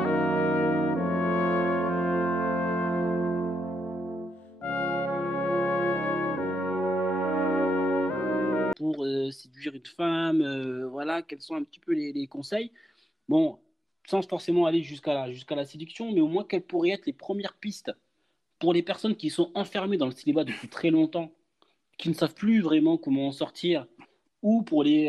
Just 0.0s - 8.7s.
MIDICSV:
0, 0, Header, 1, 6, 480
1, 0, Start_track
1, 0, Tempo, 916031
1, 504, Time_signature, 4, 2, 24, 8
1, 2424, Tempo, 869565
1, 4689, End_track
2, 0, Start_track
2, 0, Title_t, "Trumpet"
2, 0, Program_c, 0, 56
2, 28, Note_on_c, 0, 70, 92
2, 502, Note_off_c, 0, 70, 0
2, 506, Note_on_c, 0, 73, 96
2, 992, Note_on_c, 0, 72, 77
2, 1000, Note_off_c, 0, 73, 0
2, 1951, Note_off_c, 0, 72, 0
2, 2425, Note_on_c, 0, 77, 98
2, 2649, Note_off_c, 0, 77, 0
2, 2671, Note_on_c, 0, 73, 94
2, 3390, Note_on_c, 0, 70, 82
2, 3398, Note_off_c, 0, 73, 0
2, 3628, Note_off_c, 0, 70, 0
2, 3634, Note_on_c, 0, 70, 88
2, 4341, Note_on_c, 0, 72, 93
2, 4349, Note_off_c, 0, 70, 0
2, 4578, Note_on_c, 0, 70, 88
2, 4586, Note_off_c, 0, 72, 0
2, 4689, Note_off_c, 0, 70, 0
2, 4689, End_track
3, 0, Start_track
3, 0, Title_t, "Trombone"
3, 0, Program_c, 1, 57
3, 25, Note_on_c, 1, 63, 83
3, 505, Note_off_c, 1, 63, 0
3, 508, Note_on_c, 1, 65, 81
3, 2170, Note_off_c, 1, 65, 0
3, 2426, Note_on_c, 1, 61, 80
3, 2886, Note_off_c, 1, 61, 0
3, 2910, Note_on_c, 1, 65, 66
3, 3154, Note_on_c, 1, 63, 69
3, 3162, Note_off_c, 1, 65, 0
3, 3386, Note_off_c, 1, 63, 0
3, 3389, Note_on_c, 1, 61, 74
3, 3857, Note_off_c, 1, 61, 0
3, 3868, Note_on_c, 1, 63, 76
3, 4099, Note_off_c, 1, 63, 0
3, 4105, Note_on_c, 1, 61, 71
3, 4337, Note_off_c, 1, 61, 0
3, 4339, Note_on_c, 1, 63, 81
3, 4689, Note_off_c, 1, 63, 0
3, 4689, End_track
4, 0, Start_track
4, 0, Title_t, "Flugelhorn"
4, 0, Program_c, 2, 56
4, 25, Note_on_c, 2, 58, 69
4, 495, Note_off_c, 2, 58, 0
4, 507, Note_on_c, 2, 57, 62
4, 984, Note_off_c, 2, 57, 0
4, 997, Note_on_c, 2, 57, 67
4, 2235, Note_off_c, 2, 57, 0
4, 2423, Note_on_c, 2, 61, 67
4, 3366, Note_off_c, 2, 61, 0
4, 3391, Note_on_c, 2, 61, 73
4, 4323, Note_off_c, 2, 61, 0
4, 4338, Note_on_c, 2, 63, 71
4, 4689, Note_off_c, 2, 63, 0
4, 4689, End_track
5, 0, Start_track
5, 0, Title_t, "French horn"
5, 0, Program_c, 3, 60
5, 23, Note_on_c, 3, 51, 72
5, 507, Note_on_c, 3, 53, 59
5, 515, Note_off_c, 3, 51, 0
5, 991, Note_off_c, 3, 53, 0
5, 995, Note_on_c, 3, 53, 61
5, 2234, Note_off_c, 3, 53, 0
5, 2425, Note_on_c, 3, 53, 59
5, 3389, Note_on_c, 3, 54, 70
5, 3397, Note_off_c, 3, 53, 0
5, 4337, Note_off_c, 3, 54, 0
5, 4341, Note_on_c, 3, 54, 63
5, 4689, Note_off_c, 3, 54, 0
5, 4689, End_track
6, 0, Start_track
6, 0, Title_t, "Tuba"
6, 0, Program_c, 4, 58
6, 0, Note_on_c, 4, 42, 84
6, 507, Note_on_c, 4, 41, 70
6, 514, Note_off_c, 4, 42, 0
6, 2255, Note_off_c, 4, 41, 0
6, 2427, Note_on_c, 4, 37, 72
6, 3392, Note_on_c, 4, 42, 65
6, 3401, Note_off_c, 4, 37, 0
6, 4345, Note_on_c, 4, 36, 72
6, 4353, Note_off_c, 4, 42, 0
6, 4689, Note_off_c, 4, 36, 0
6, 4689, End_track
0, 0, End_of_file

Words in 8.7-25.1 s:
pour séduire une femme, voilà quels sont un petit peu les conseils. Bon, sans forcément aller jusqu'à la, jusqu'à la séduction, mais au moins quelles pourraient être les premières pistes pour les personnes qui sont enfermées dans le célibat depuis très longtemps, qui ne savent plus vraiment comment en sortir, ou pour les,